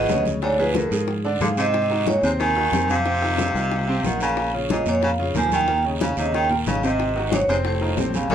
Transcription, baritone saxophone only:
Already playing: B2
0.42 G#2
0.59 G#2
0.76 F2
1.41 D3
1.57 C3
2.06 A#2
2.23 G#2
2.40 D#3
2.90 C3
4.05 D#3
4.22 C#3
4.70 A#2
4.87 A#2
5.04 C#3
5.37 F3
5.53 D#3
6.01 C#3
6.18 C3
6.35 D#3
6.66 C#3
6.84 C3
7.28 G#2
7.33 A#2
7.49 G#2
7.66 A2
8.14 C#3
8.30 A#2

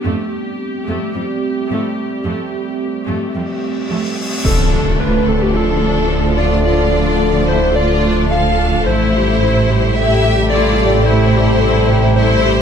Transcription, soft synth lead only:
4.46 A4
5.00 B4
5.29 A4
5.43 G4
5.57 A4
6.38 D5
6.65 D5
7.49 C5
7.76 D5
8.31 F5
8.86 C5
9.97 E5
10.50 D5
11.06 C5
12.16 C5

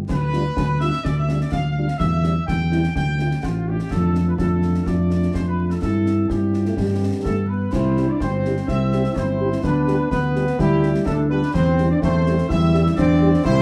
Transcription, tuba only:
0.10 D2
0.57 D2
1.05 D2
1.53 D2
2.01 E2
2.49 E2
2.96 D2
3.44 A1
3.91 F2
4.39 F2
4.87 F2
5.35 F2
5.82 G2
6.30 G2
6.77 G2
7.25 G2
7.72 C2
8.21 G1
8.68 C2
9.16 G1
9.63 D2
10.11 D2
10.59 D2
11.07 D2
11.55 E2
12.02 E2
12.50 E2
12.97 E2
13.45 C2

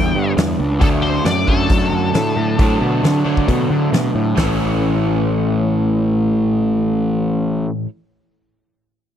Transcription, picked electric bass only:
Already playing: E2
0.15 G2
0.37 E2
0.59 C#2
0.82 D2
1.25 F#2
1.48 F#2
1.70 F#2
1.92 F#2
2.15 A2
2.36 A2
2.59 A2
2.81 B2
3.03 D3
3.26 D3
3.48 B2
3.70 D3
3.92 B2
4.15 A2
4.37 A1

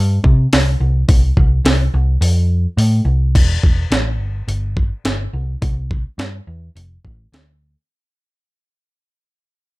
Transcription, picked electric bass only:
Already playing: G2
0.24 C3
0.53 C2
0.80 C2
1.08 C2
1.37 C2
1.65 C2
1.94 C2
2.21 F2
2.77 A2
3.05 C2
3.36 E1
3.63 E1
3.91 A1
4.20 G1
4.48 G1
5.05 G1
5.33 C2
5.62 C2
6.18 G2
6.47 E2
6.75 F1
7.05 A1
7.32 D2

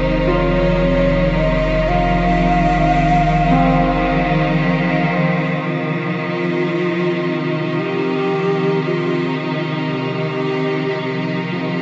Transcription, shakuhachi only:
Already playing: C5
0.31 C#5
1.38 D#5
1.89 F5
5.64 F4
7.79 G4
8.87 F4
9.93 G4

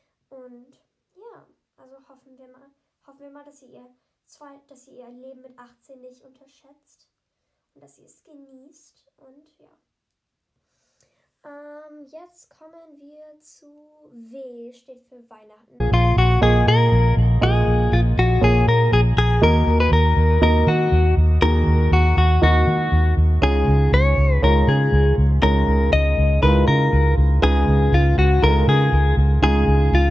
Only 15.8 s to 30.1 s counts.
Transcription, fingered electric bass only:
15.92 A#1
16.16 A#1
16.42 A#1
16.67 A#2
16.92 A#1
17.17 A#1
17.42 A#1
17.67 A#1
17.92 A#1
18.17 A#1
18.42 A#1
18.67 A#2
18.92 A#1
19.17 A#1
19.42 D#2
19.67 D#2
19.92 D#2
20.17 D#2
20.41 D#2
20.67 D#3
20.92 D#2
21.17 D#2
21.42 D#2
21.67 D#2
21.92 D#2
22.17 D#2
22.42 D#2
22.67 D#3
22.92 D#2
23.17 D#2
23.42 C#2
23.68 C#2
23.92 C#2
24.18 C#2
24.42 C#2
24.67 C#3
24.92 C#2
25.18 C#2
25.43 C#2
25.67 C#2
25.93 C#2
26.18 C#2
26.43 C#2
26.68 C#3
26.93 C#2
27.17 C#2
27.43 C#2
27.68 C#2
27.92 C#2
28.18 C#2
28.43 C#2
28.67 C#3
28.92 C#2
29.17 C#2
29.42 C#2
29.67 C#2
29.92 C#2

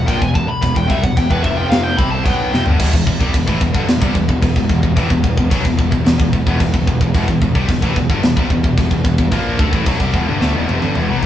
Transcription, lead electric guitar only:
0.08 G5
0.22 G#5
0.35 A5
0.49 B5
0.62 B5
0.77 G5
0.91 E5
1.03 F#5
1.18 G5
1.31 B4
1.43 E5
1.57 G5
1.70 F5
1.83 G5
1.97 B5
2.11 A5
2.24 G5

